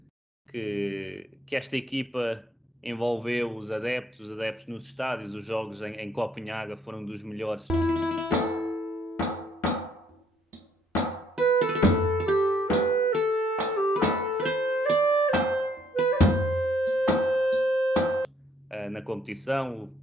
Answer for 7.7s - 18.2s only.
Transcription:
7.70 8.76 E4 loud
7.70 7.81 E4 medium
7.70 7.83 G4 medium
7.82 7.88 E4 soft
7.89 7.95 E4 soft
7.96 8.02 E4 soft
8.02 8.10 E4 medium
8.11 8.17 E4 medium
8.17 9.57 E4 medium
8.31 9.48 A4 medium
8.31 riq soft
8.31 darbuka tek medium
8.31 frame drum medium
9.19 riq soft
9.19 darbuka tek medium
9.19 frame drum medium
9.64 riq soft
9.64 darbuka tek medium
9.64 frame drum medium
10.09 darbuka ka soft
10.53 riq soft
10.53 darbuka ka soft
10.95 riq soft
10.95 darbuka tek medium
10.95 frame drum medium
11.38 11.68 B4 medium
11.38 11.64 B4 medium
11.38 darbuka ka soft
11.61 11.75 A4 medium
11.61 12.26 A4 medium
11.69 12.78 B4 medium
11.75 12.20 A4 medium
11.83 riq medium
11.83 frame drum medium
11.83 darbuka dum medium
12.20 13.14 A4 medium
12.26 12.70 G4 medium
12.26 13.54 G4 medium
12.69 13.14 B4 medium
12.69 darbuka tek medium
12.69 frame drum medium
12.73 riq soft
13.12 13.79 A4 loud
13.12 14.02 A4 medium
13.59 riq soft
13.59 darbuka tek medium
13.77 13.98 G4 medium
13.96 14.44 A4 medium
13.96 14.39 B4 medium
14.02 15.20 A4 medium
14.02 riq soft
14.02 darbuka tek medium
14.02 frame drum medium
14.40 14.51 B4 medium
14.40 14.87 C5 loud
14.45 15.33 C5 medium
14.45 darbuka ka soft
14.86 15.31 D5 loud
14.86 15.88 D5 medium
14.90 riq soft
14.90 darbuka ka soft
15.29 15.70 C5 loud
15.33 16.05 C5 medium
15.33 riq soft
15.33 darbuka tek medium
15.33 frame drum medium
15.77 darbuka ka soft
15.95 16.14 B4 medium
15.95 16.27 B4 medium
16.13 16.18 D5 medium
16.17 18.25 C5 loud
16.17 frame drum medium
16.17 darbuka dum medium
16.21 18.25 C5 medium
16.21 riq medium
16.65 darbuka ka soft
16.87 riq soft
16.87 darbuka ka soft
17.08 riq soft
17.08 darbuka tek medium
17.08 frame drum medium
17.52 riq soft
17.52 darbuka ka soft
17.96 riq soft
17.96 darbuka tek medium
17.96 frame drum medium

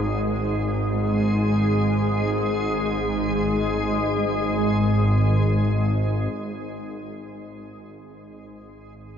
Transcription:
0.00 6.33 G#1 medium
0.00 6.33 G#2 medium
0.00 6.34 G#3 medium
0.00 6.34 G#4 medium
6.34 9.18 G#1 medium
6.34 9.18 G#2 medium
6.34 9.18 G#3 medium
6.34 9.18 G#4 medium

